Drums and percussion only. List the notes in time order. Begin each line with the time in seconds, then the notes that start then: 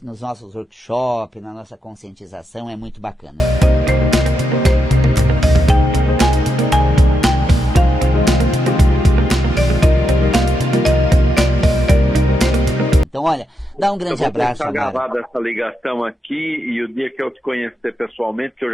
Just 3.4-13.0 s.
3.62 kick, closed hi-hat
3.88 closed hi-hat
4.13 snare, clap, closed hi-hat, tambourine
4.26 closed hi-hat
4.39 closed hi-hat
4.65 kick, snare, closed hi-hat
4.91 closed hi-hat, high tom
5.04 high tom
5.17 clap, closed hi-hat, mid tom
5.43 floor tom, open hi-hat
5.56 floor tom
5.69 kick, closed hi-hat
5.95 closed hi-hat
6.20 snare, clap, closed hi-hat, tambourine
6.33 closed hi-hat
6.46 closed hi-hat
6.59 closed hi-hat
6.72 closed hi-hat
6.98 kick, closed hi-hat
7.24 snare, clap, closed hi-hat, tambourine
7.49 kick, open hi-hat
7.76 kick, closed hi-hat
8.02 closed hi-hat
8.27 snare, clap, closed hi-hat, tambourine
8.40 closed hi-hat
8.54 closed hi-hat
8.66 closed hi-hat
8.79 kick, closed hi-hat
9.05 kick, closed hi-hat
9.31 snare, clap, closed hi-hat, tambourine
9.57 open hi-hat
9.83 kick, closed hi-hat
10.09 closed hi-hat
10.34 snare, clap, closed hi-hat, tambourine
10.47 closed hi-hat
10.61 closed hi-hat
10.73 closed hi-hat
10.86 closed hi-hat
11.12 kick, closed hi-hat
11.38 snare, clap, closed hi-hat, tambourine
11.63 kick, open hi-hat
11.90 kick, closed hi-hat
12.16 closed hi-hat
12.41 snare, clap, closed hi-hat, tambourine
12.54 closed hi-hat
12.67 closed hi-hat
12.93 kick, closed hi-hat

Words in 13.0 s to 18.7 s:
Então, olha, dá um grande eu abraço. Eu gravada essa ligação aqui e o dia que eu te conhecer pessoalmente, que eu